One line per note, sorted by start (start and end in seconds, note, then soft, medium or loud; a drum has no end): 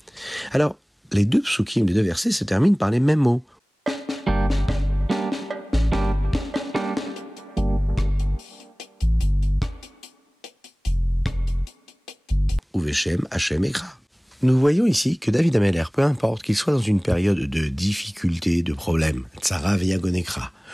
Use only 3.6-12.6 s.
3.86 snare medium
3.86 cowbell medium
4.09 snare soft
4.27 4.65 G1 medium
4.27 4.45 G3 medium
4.27 4.45 A#3 medium
4.27 4.46 D4 medium
4.27 4.46 G4 medium
4.50 snare medium
4.68 5.06 G1 medium
4.68 kick loud
4.68 snare medium
4.68 cowbell medium
5.10 5.28 G3 medium
5.10 5.28 A#3 medium
5.10 5.28 D4 medium
5.10 5.28 G4 medium
5.10 snare medium
5.32 snare medium
5.51 cowbell medium
5.73 5.91 A1 medium
5.73 snare medium
5.92 6.30 G1 medium
5.92 6.10 G3 medium
5.92 6.10 A#3 medium
5.92 6.10 D4 loud
5.92 6.11 G4 loud
5.92 snare medium
6.33 kick loud
6.33 snare medium
6.54 snare medium
6.54 cowbell medium
6.75 6.92 G3 medium
6.75 6.93 A#3 medium
6.75 6.93 D4 medium
6.75 6.93 G4 medium
6.75 snare loud
6.97 snare medium
7.16 closed hi-hat medium
7.37 closed hi-hat soft
7.57 7.94 G1 medium
7.57 7.75 G3 medium
7.57 7.75 A#3 medium
7.57 7.75 D4 medium
7.57 7.75 G4 medium
7.57 closed hi-hat medium
7.98 8.34 G1 loud
7.98 kick medium
7.98 cross-stick loud
7.98 closed hi-hat medium
8.19 closed hi-hat soft
8.39 open hi-hat soft
8.60 closed hi-hat soft
8.80 closed hi-hat medium
9.00 9.19 A1 medium
9.00 closed hi-hat soft
9.20 9.58 G1 medium
9.20 closed hi-hat medium
9.42 closed hi-hat soft
9.62 kick loud
9.62 cross-stick loud
9.62 closed hi-hat medium
9.83 closed hi-hat medium
10.03 closed hi-hat medium
10.44 closed hi-hat medium
10.64 closed hi-hat soft
10.85 11.22 F1 medium
10.85 closed hi-hat medium
11.26 11.63 F1 medium
11.26 kick loud
11.26 cross-stick loud
11.26 closed hi-hat medium
11.47 closed hi-hat soft
11.67 closed hi-hat medium
11.88 closed hi-hat soft
12.08 closed hi-hat medium
12.29 12.48 G1 medium
12.29 closed hi-hat soft
12.49 12.59 F1 medium
12.49 closed hi-hat medium